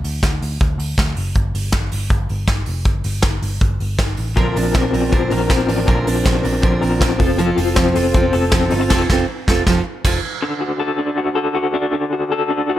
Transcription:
0.04 picked electric bass D2, open hi-hat
0.23 picked electric bass D2, kick, snare, closed hi-hat
0.42 picked electric bass D2, open hi-hat
0.61 picked electric bass D2, kick, closed hi-hat
0.78 picked electric bass D2, open hi-hat
0.98 picked electric bass D2, kick, snare, closed hi-hat
1.16 picked electric bass F#1, open hi-hat
1.35 picked electric bass G1, kick, closed hi-hat
1.54 picked electric bass G1, open hi-hat
1.72 picked electric bass G1, kick, snare, closed hi-hat
1.92 picked electric bass G1, open hi-hat
2.10 picked electric bass G1, kick, closed hi-hat
2.29 picked electric bass G1, open hi-hat
2.48 picked electric bass G1, kick, snare, closed hi-hat
2.66 picked electric bass F1, open hi-hat
2.85 picked electric bass G1, kick, closed hi-hat
3.04 picked electric bass G1, open hi-hat
3.22 picked electric bass G1, kick, snare, closed hi-hat
3.42 picked electric bass G1, open hi-hat
3.61 picked electric bass G1, kick, closed hi-hat
3.80 picked electric bass G1, open hi-hat
3.98 picked electric bass G1, kick, snare, closed hi-hat
4.17 picked electric bass A1, open hi-hat
4.37 picked electric bass A#1, steel-string acoustic guitar A#2 D3 F3 C4 D4 A#4, kick, closed hi-hat
4.56 picked electric bass A#1, steel-string acoustic guitar F3 C4 D4 A#4, open hi-hat
4.74 picked electric bass A#1, steel-string acoustic guitar F3 C4 D4 A#4, kick, snare
4.93 picked electric bass A#1, steel-string acoustic guitar F3 C4 D4 A#4, open hi-hat
5.12 picked electric bass A#1, steel-string acoustic guitar A#2 D3 F3 C4 D4 A#4, kick, closed hi-hat
5.30 picked electric bass A#1, steel-string acoustic guitar F3 C4 D4 A#4, open hi-hat
5.49 picked electric bass A#1, steel-string acoustic guitar F3 C4 D4 A#4, kick, snare, closed hi-hat
5.68 picked electric bass A1, steel-string acoustic guitar F3 C4 D4 A#4, open hi-hat
5.88 picked electric bass A#1, steel-string acoustic guitar A#2 D3 F3 C4 D4 A#4, kick, closed hi-hat
6.07 picked electric bass A#1, steel-string acoustic guitar F3 C4 D4 A#4, open hi-hat
6.25 picked electric bass A#1, steel-string acoustic guitar F3 C4 D4 A#4, kick, snare
6.43 picked electric bass A#1, steel-string acoustic guitar F3 C4 D4 A#4, open hi-hat
6.62 picked electric bass A#1, steel-string acoustic guitar A#2 D3 F3 C4 D4 A#4, kick, closed hi-hat
6.82 picked electric bass A#1, steel-string acoustic guitar F3 C4 D4 A#4, open hi-hat
7.01 picked electric bass A#1, steel-string acoustic guitar F3 C4 D4 A#4, kick, snare, closed hi-hat
7.19 picked electric bass F1, clean electric guitar F3, steel-string acoustic guitar C4 F4 A4, kick, open hi-hat
7.38 steel-string acoustic guitar F3 C4 F4 A4, closed hi-hat
7.57 picked electric bass F1, steel-string acoustic guitar C4 F4 A4, open hi-hat
7.76 picked electric bass F1, steel-string acoustic guitar F3 C4 F4 A4, kick, snare
7.95 picked electric bass F1, steel-string acoustic guitar C4 F4 A4, open hi-hat
8.14 picked electric bass F1, steel-string acoustic guitar F3 C4 F4 A4, kick, closed hi-hat
8.33 picked electric bass F1, steel-string acoustic guitar C4 F4 A4, open hi-hat
8.52 picked electric bass F1, steel-string acoustic guitar F3 C4 F4, kick, snare, closed hi-hat
8.56 steel-string acoustic guitar A4
8.70 picked electric bass G1, clean electric guitar D#4, steel-string acoustic guitar F4 A4, open hi-hat
8.75 steel-string acoustic guitar C4
8.81 clean electric guitar F4
8.90 picked electric bass F1, steel-string acoustic guitar F3, kick, snare, crash
8.94 steel-string acoustic guitar C4 F4 A4
9.10 picked electric bass F1, steel-string acoustic guitar C4 F4 A4, kick, snare
9.48 picked electric bass F1, steel-string acoustic guitar C4 F4 A4, kick, snare
9.67 picked electric bass F1, steel-string acoustic guitar F3 C4 F4 A4, kick, snare
10.04 picked electric bass F1, steel-string acoustic guitar F3 C4 F4 A4, kick, snare, crash
10.42 clean electric guitar D3
10.61 clean electric guitar F#4
10.80 clean electric guitar A4
10.98 clean electric guitar D4
11.17 clean electric guitar F#4
11.35 clean electric guitar A4
11.55 clean electric guitar F#4
11.74 clean electric guitar D4
11.93 clean electric guitar D3
12.13 clean electric guitar F#4
12.32 clean electric guitar A4
12.50 clean electric guitar D4
12.69 clean electric guitar F#4

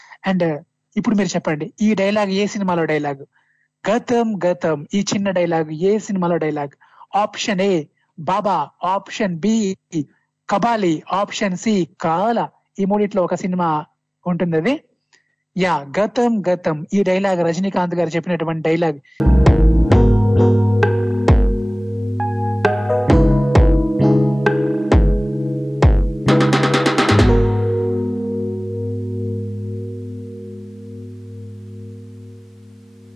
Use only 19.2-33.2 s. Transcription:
Already playing: analog synth pad B2 C#3 G#3 B3 C#4, fm electric piano C#3 G#3 D#4 E4 A#4
19.26 analog synth bass B1
19.46 analog synth bass A1, kick
19.90 fm electric piano G#2 G#3 B3 F#4, kick
19.95 fm electric piano A#4
20.36 fm electric piano G#2 G#3 B3 F#4
20.40 fm electric piano A#4
20.83 cross-stick
21.28 kick
22.20 fm electric piano G#5
22.65 fm electric piano D#5 F#5, cross-stick
22.90 fm electric piano B4 D#5
23.08 fm electric piano C#3 G#3 D#4 E4, kick
23.13 fm electric piano B4
23.55 kick
23.99 fm electric piano C#3 G#3 D#4 E4
24.04 fm electric piano G#4
24.46 cross-stick
24.92 kick
25.83 kick
26.26 fm electric piano C#3 G#3 D#4 E4, snare
26.31 fm electric piano B4
26.41 snare
26.53 snare
26.63 snare
26.74 snare
26.86 snare
26.98 snare
27.09 fm electric piano G#2, snare
27.15 fm electric piano G#3, kick, snare
27.20 fm electric piano B3
27.25 fm electric piano F#4
27.29 fm electric piano A#4

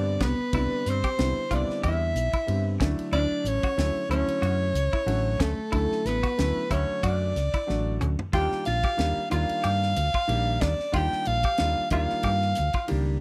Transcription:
Already playing: fretless electric bass G2, grand piano D3 G3 B3 C4 D4, hollow-body jazz guitar D4, soprano saxophone D5
0.20 fretless electric bass C2, clean electric guitar B3, soprano saxophone B4, kick, snare, hi-hat pedal, ride
0.25 hollow-body jazz guitar B3
0.39 muted fretless electric bass stroke
0.53 fretless electric bass C2, grand piano C3 D3 G3 B3 D4, clean electric guitar E4, kick, ride
0.86 fretless electric bass G2, soprano saxophone C5, snare, hi-hat pedal, ride
0.90 hollow-body jazz guitar C4
1.04 clean electric guitar G4, kick, ride
1.18 fretless electric bass C2, grand piano D3 G3 B3 C4 E4, snare, ride
1.50 fretless electric bass C2, grand piano D3 G3 B3 C4 E4, clean electric guitar F4, soprano saxophone D5, kick, hi-hat pedal, ride
1.56 hollow-body jazz guitar D4
1.69 muted fretless electric bass stroke, snare
1.83 fretless electric bass E2, clean electric guitar G4, soprano saxophone E5, kick, ride
1.88 hollow-body jazz guitar E4
2.15 fretless electric bass B1, hi-hat pedal, ride
2.33 clean electric guitar E4, muted fretless electric bass stroke, kick, ride
2.47 fretless electric bass G2, grand piano D3 G3 B3 C4 G4, ride
2.80 fretless electric bass D2, grand piano D3 F#3 A3 D4 E4, clean electric guitar C#4, kick, snare, hi-hat pedal, ride
2.99 ride
3.12 fretless electric bass D2, hollow-body jazz guitar D4, clean electric guitar E4, soprano saxophone D5, ride
3.44 fretless electric bass A1, hollow-body jazz guitar C#4, soprano saxophone C#5, hi-hat pedal, ride
3.63 clean electric guitar F#4, muted fretless electric bass stroke, kick, ride
3.77 fretless electric bass D2, grand piano D3 F#3 A3 C#4 E4, snare, ride
4.09 fretless electric bass D2, grand piano D3 F#3 A3 C#4 E4, clean electric guitar E4, soprano saxophone C#5, hi-hat pedal, ride
4.13 hollow-body jazz guitar C#4
4.28 muted fretless electric bass stroke, ride
4.42 fretless electric bass F#2, clean electric guitar F#4, ride
4.74 fretless electric bass C#2, hi-hat pedal, ride
4.93 clean electric guitar E4, muted fretless electric bass stroke, kick
5.06 fretless electric bass A1, grand piano D3 F#3 A3 C#4 F#4, ride
5.40 fretless electric bass D2, hollow-body jazz guitar A3, clean electric guitar C#4, soprano saxophone A4, kick, snare, hi-hat pedal, ride
5.58 muted fretless electric bass stroke
5.71 fretless electric bass D2, grand piano D3 F#3 A3 C#4 E4, clean electric guitar E4, kick, ride
5.92 snare
6.05 fretless electric bass A1, hollow-body jazz guitar B3, soprano saxophone B4, snare, hi-hat pedal, ride
6.23 clean electric guitar F#4, muted fretless electric bass stroke, kick, ride
6.38 fretless electric bass D2, grand piano D3 F#3 A3 C#4 E4, snare, ride
6.69 fretless electric bass D2, grand piano D3 F#3 A3 C#4 F#4, clean electric guitar E4, soprano saxophone C#5, kick, hi-hat pedal, ride
6.74 hollow-body jazz guitar C#4
7.03 fretless electric bass F#2, hollow-body jazz guitar D4, clean electric guitar F#4, soprano saxophone D5, kick, ride
7.36 fretless electric bass C#2, snare, hi-hat pedal, ride
7.54 clean electric guitar E4, muted fretless electric bass stroke, kick, ride
7.67 fretless electric bass A1, grand piano D3 F#3 A3 D4 F#4, snare
8.01 fretless electric bass D2, clean electric guitar C#4, hi-hat pedal, mid tom
8.19 muted fretless electric bass stroke, floor tom
8.32 fretless electric bass D#2, grand piano D#3 G3 A#3 D4 F4, clean electric guitar F4, hollow-body jazz guitar G4, soprano saxophone G5, kick, ride
8.52 muted fretless electric bass stroke, snare
8.65 fretless electric bass A#1, hollow-body jazz guitar F4, soprano saxophone F5, snare, hi-hat pedal, ride
8.83 clean electric guitar G4, muted fretless electric bass stroke, kick, ride
8.97 fretless electric bass D#2, grand piano D#3 G3 A#3 D4 G4, snare, ride
9.30 fretless electric bass D#2, grand piano D#3 G3 A#3 D4 F4, clean electric guitar F4, hollow-body jazz guitar F4, soprano saxophone F5, hi-hat pedal, ride
9.49 ride
9.64 fretless electric bass G2, clean electric guitar G4, ride
9.83 snare
9.96 fretless electric bass D2, hi-hat pedal, ride
10.14 clean electric guitar F4, kick
10.27 fretless electric bass A#1, grand piano D#3 G3 A#3 D4 G4, ride
10.61 fretless electric bass D#2, hollow-body jazz guitar D4, clean electric guitar D4, soprano saxophone D5, kick, snare, hi-hat pedal, ride
10.79 muted fretless electric bass stroke, snare
10.92 fretless electric bass D#2, grand piano D#3 G3 A#3 D4 F4, clean electric guitar F4, hollow-body jazz guitar G4, soprano saxophone G5, kick, ride
11.12 muted fretless electric bass stroke, snare
11.25 fretless electric bass A#1, hollow-body jazz guitar F4, soprano saxophone F5, hi-hat pedal, ride
11.43 clean electric guitar G4, muted fretless electric bass stroke, kick, ride
11.58 fretless electric bass D#2, grand piano D#3 G3 A#3 D4 F4, snare, ride
11.90 fretless electric bass D#2, grand piano D#3 G3 A#3 D4 F4, clean electric guitar F4, hollow-body jazz guitar F4, soprano saxophone F5, kick, hi-hat pedal, ride
12.09 muted fretless electric bass stroke, snare
12.23 fretless electric bass G2, clean electric guitar G4, kick, ride
12.42 snare
12.55 fretless electric bass D2, snare, hi-hat pedal, ride
12.73 clean electric guitar F4, kick, ride
12.88 fretless electric bass C#2, grand piano D#3 G3 A#3 D4 G4, ride

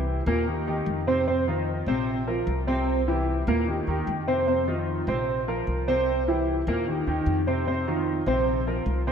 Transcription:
Already playing: upright bass C2, grand piano E3 E4 G4
0.26 upright bass D#2, grand piano A#2 A#3 A#4
0.47 grand piano D#3 D#4 G4
0.67 grand piano D#3 D#4 G4
0.86 upright bass F2
1.07 grand piano C3 C4 C5
1.27 grand piano C3 C4 C5
1.48 grand piano D#3 D#4 F4
1.86 upright bass A#1, grand piano C3 C4 C5
2.27 grand piano F3 F4 A#4
2.47 upright bass C2
2.67 grand piano C3 C4 C5
3.08 grand piano E3 E4 G4
3.47 upright bass D#2, grand piano A#2 A#3 A#4
3.67 grand piano D#3 D#4 G4
3.87 upright bass D#2, grand piano D#3 D#4 G4
4.07 upright bass F2
4.27 grand piano C3 C4 C5
4.47 grand piano C3 C4 C5
4.67 grand piano D#3 D#4 F4
5.07 upright bass A#1, grand piano C3 C4 C5
5.48 grand piano F3 F4 A#4
5.67 upright bass C2
5.88 grand piano C3 C4 C5
6.28 grand piano E3 E4 G4
6.67 upright bass D#2, grand piano A#2 A#3 A#4
6.88 grand piano D#3 D#4 G4
7.07 upright bass D#2, grand piano D#3 D#4 G4
7.26 upright bass F2
7.47 grand piano C3 C4 C5
7.67 grand piano C3 C4 C5
7.87 grand piano D#3 D#4 F4
8.26 upright bass A#1, grand piano C3 C4 C5
8.67 grand piano F3 F4 A#4
8.86 upright bass C2
9.07 grand piano C3 C4 C5

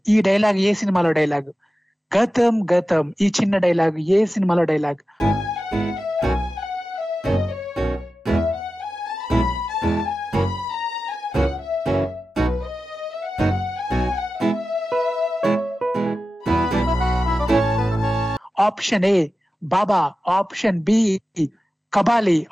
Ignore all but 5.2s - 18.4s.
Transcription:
Already playing: violin section G#5
5.20 double bass G#1, nylon-string guitar B3 E4
5.58 violin section F#5
5.71 double bass G#1, nylon-string guitar G#3 B3 E4
5.96 violin section E5
6.22 double bass B1, nylon-string guitar B2 D#3 C#4 F#4, violin section G#5
6.61 violin section F#5
6.99 violin section E5
7.24 double bass F#1, nylon-string guitar B2 D#3 C#4 F#4, violin section D#5
7.51 violin section C#5
7.76 double bass B1, nylon-string guitar B2 D#3 C#4 F#4
8.25 double bass E2, nylon-string guitar B2 E3 G#3 B3 E4
8.30 violin section E5
8.54 violin section F#5
8.81 violin section G#5
9.07 violin section A5
9.20 violin section B5
9.30 double bass B1, nylon-string guitar B2 E3 G#3 B3 E4
9.70 violin section A5
9.82 double bass E2, nylon-string guitar B2 E3 G#3 B3 E4
10.08 violin section G#5
10.33 double bass F#1, nylon-string guitar C#3 E3 A#3 C#4 F#4, violin section B5
10.71 violin section A#5
11.09 violin section G#5
11.34 double bass C#2, nylon-string guitar C#3 E3 A#3 C#4 F#4, violin section F#5
11.60 violin section E5
11.86 double bass F#1, nylon-string guitar C#3 E3 A#3 C#4 F#4
12.36 double bass B1, nylon-string guitar B2 F#3 B3 D#4 F#4, violin section B4
12.63 violin section D#5
13.13 violin section E5
13.25 violin section F#5
13.38 double bass F#1, nylon-string guitar B2 F#3 B3 D#4 F#4
13.78 violin section G#5
13.90 double bass B1, nylon-string guitar B2 F#3 B3 D#4 F#4
14.16 violin section F#5
14.40 nylon-string guitar B2 E3 G#3 B3 E4, violin section E5
14.92 hollow-body jazz guitar B4
15.43 nylon-string guitar B2 E3 G#3 B3 E4, hollow-body jazz guitar C#5
15.81 hollow-body jazz guitar B4
15.94 nylon-string guitar B2 E3 G#3 B3 E4
16.06 hollow-body jazz guitar G#4
16.46 double bass E2, nylon-string guitar B2 E3 G3 B3 E4, bandoneon B3 B4, violin section B5
16.71 double bass B1, nylon-string guitar B2 E3 G3 B3 E4, bandoneon D4 D5
16.87 bandoneon E4 E5
17.00 bandoneon F#4 F#5
17.26 bandoneon E4 E5
17.39 bandoneon D4 D5
17.48 double bass A1, nylon-string guitar E3 A3 C#4 E4, violin section A5
17.52 bandoneon C#4 C#5
17.78 bandoneon B3 B4
17.90 bandoneon A3 A4
17.99 bandoneon C#4 C#5, violin section A5

